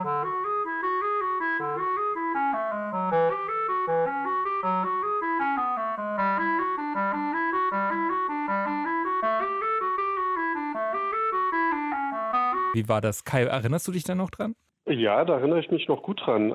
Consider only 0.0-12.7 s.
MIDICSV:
0, 0, Header, 1, 2, 480
1, 0, Start_track
1, 0, Tempo, 768246
1, 30, Time_signature, 4, 2, 24, 8
1, 4348, Tempo, 756620
1, 6268, Tempo, 781250
1, 7962, End_track
2, 0, Start_track
2, 0, Title_t, "Clarinet"
2, 0, Program_c, 0, 71
2, 25, Note_on_c, 0, 50, 74
2, 152, Note_on_c, 0, 66, 57
2, 162, Note_off_c, 0, 50, 0
2, 280, Note_on_c, 0, 68, 63
2, 289, Note_off_c, 0, 66, 0
2, 400, Note_off_c, 0, 68, 0
2, 405, Note_on_c, 0, 64, 55
2, 513, Note_off_c, 0, 64, 0
2, 517, Note_on_c, 0, 66, 70
2, 637, Note_on_c, 0, 68, 62
2, 646, Note_off_c, 0, 66, 0
2, 757, Note_on_c, 0, 66, 59
2, 766, Note_off_c, 0, 68, 0
2, 872, Note_off_c, 0, 66, 0
2, 876, Note_on_c, 0, 64, 60
2, 991, Note_off_c, 0, 64, 0
2, 996, Note_on_c, 0, 50, 60
2, 1116, Note_on_c, 0, 66, 59
2, 1125, Note_off_c, 0, 50, 0
2, 1232, Note_on_c, 0, 68, 60
2, 1241, Note_off_c, 0, 66, 0
2, 1341, Note_off_c, 0, 68, 0
2, 1345, Note_on_c, 0, 64, 57
2, 1461, Note_off_c, 0, 64, 0
2, 1466, Note_on_c, 0, 61, 77
2, 1582, Note_on_c, 0, 57, 65
2, 1591, Note_off_c, 0, 61, 0
2, 1701, Note_on_c, 0, 56, 60
2, 1710, Note_off_c, 0, 57, 0
2, 1819, Note_off_c, 0, 56, 0
2, 1826, Note_on_c, 0, 54, 60
2, 1939, Note_off_c, 0, 54, 0
2, 1945, Note_on_c, 0, 52, 85
2, 2068, Note_on_c, 0, 67, 63
2, 2078, Note_off_c, 0, 52, 0
2, 2178, Note_on_c, 0, 69, 68
2, 2187, Note_off_c, 0, 67, 0
2, 2297, Note_off_c, 0, 69, 0
2, 2302, Note_on_c, 0, 66, 67
2, 2417, Note_off_c, 0, 66, 0
2, 2420, Note_on_c, 0, 52, 72
2, 2542, Note_on_c, 0, 61, 67
2, 2551, Note_off_c, 0, 52, 0
2, 2659, Note_on_c, 0, 66, 61
2, 2668, Note_off_c, 0, 61, 0
2, 2777, Note_off_c, 0, 66, 0
2, 2780, Note_on_c, 0, 67, 65
2, 2888, Note_off_c, 0, 67, 0
2, 2892, Note_on_c, 0, 54, 81
2, 3025, Note_on_c, 0, 66, 70
2, 3035, Note_off_c, 0, 54, 0
2, 3143, Note_on_c, 0, 68, 64
2, 3152, Note_off_c, 0, 66, 0
2, 3253, Note_off_c, 0, 68, 0
2, 3256, Note_on_c, 0, 64, 66
2, 3365, Note_off_c, 0, 64, 0
2, 3369, Note_on_c, 0, 61, 78
2, 3480, Note_on_c, 0, 59, 69
2, 3490, Note_off_c, 0, 61, 0
2, 3604, Note_on_c, 0, 57, 69
2, 3613, Note_off_c, 0, 59, 0
2, 3730, Note_off_c, 0, 57, 0
2, 3734, Note_on_c, 0, 56, 65
2, 3857, Note_off_c, 0, 56, 0
2, 3860, Note_on_c, 0, 55, 87
2, 3991, Note_on_c, 0, 64, 76
2, 4000, Note_off_c, 0, 55, 0
2, 4117, Note_on_c, 0, 66, 66
2, 4126, Note_off_c, 0, 64, 0
2, 4229, Note_off_c, 0, 66, 0
2, 4232, Note_on_c, 0, 62, 65
2, 4337, Note_off_c, 0, 62, 0
2, 4341, Note_on_c, 0, 55, 71
2, 4455, Note_on_c, 0, 62, 67
2, 4465, Note_off_c, 0, 55, 0
2, 4585, Note_on_c, 0, 64, 68
2, 4595, Note_off_c, 0, 62, 0
2, 4702, Note_off_c, 0, 64, 0
2, 4706, Note_on_c, 0, 66, 71
2, 4824, Note_off_c, 0, 66, 0
2, 4827, Note_on_c, 0, 55, 73
2, 4952, Note_on_c, 0, 64, 65
2, 4962, Note_off_c, 0, 55, 0
2, 5069, Note_on_c, 0, 66, 66
2, 5079, Note_off_c, 0, 64, 0
2, 5186, Note_off_c, 0, 66, 0
2, 5190, Note_on_c, 0, 62, 64
2, 5307, Note_off_c, 0, 62, 0
2, 5311, Note_on_c, 0, 55, 72
2, 5429, Note_on_c, 0, 62, 68
2, 5438, Note_off_c, 0, 55, 0
2, 5550, Note_on_c, 0, 64, 69
2, 5560, Note_off_c, 0, 62, 0
2, 5668, Note_off_c, 0, 64, 0
2, 5672, Note_on_c, 0, 66, 67
2, 5782, Note_off_c, 0, 66, 0
2, 5786, Note_on_c, 0, 57, 92
2, 5908, Note_on_c, 0, 67, 78
2, 5918, Note_off_c, 0, 57, 0
2, 6033, Note_on_c, 0, 69, 69
2, 6043, Note_off_c, 0, 67, 0
2, 6150, Note_off_c, 0, 69, 0
2, 6155, Note_on_c, 0, 66, 67
2, 6262, Note_off_c, 0, 66, 0
2, 6266, Note_on_c, 0, 67, 76
2, 6385, Note_on_c, 0, 66, 67
2, 6394, Note_off_c, 0, 67, 0
2, 6500, Note_on_c, 0, 64, 69
2, 6510, Note_off_c, 0, 66, 0
2, 6611, Note_off_c, 0, 64, 0
2, 6615, Note_on_c, 0, 62, 65
2, 6731, Note_off_c, 0, 62, 0
2, 6734, Note_on_c, 0, 57, 70
2, 6854, Note_on_c, 0, 67, 63
2, 6863, Note_off_c, 0, 57, 0
2, 6967, Note_on_c, 0, 69, 63
2, 6976, Note_off_c, 0, 67, 0
2, 7083, Note_off_c, 0, 69, 0
2, 7087, Note_on_c, 0, 66, 67
2, 7207, Note_off_c, 0, 66, 0
2, 7212, Note_on_c, 0, 64, 77
2, 7331, Note_on_c, 0, 62, 69
2, 7340, Note_off_c, 0, 64, 0
2, 7460, Note_on_c, 0, 61, 71
2, 7469, Note_off_c, 0, 62, 0
2, 7576, Note_off_c, 0, 61, 0
2, 7579, Note_on_c, 0, 57, 64
2, 7700, Note_off_c, 0, 57, 0
2, 7708, Note_on_c, 0, 59, 88
2, 7838, Note_on_c, 0, 66, 72
2, 7847, Note_off_c, 0, 59, 0
2, 7962, Note_off_c, 0, 66, 0
2, 7962, End_track
0, 0, End_of_file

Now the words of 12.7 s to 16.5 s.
Wie war das? Kai, erinnerst du dich da noch dran? Ja, da erinnere ich mich noch gut dran.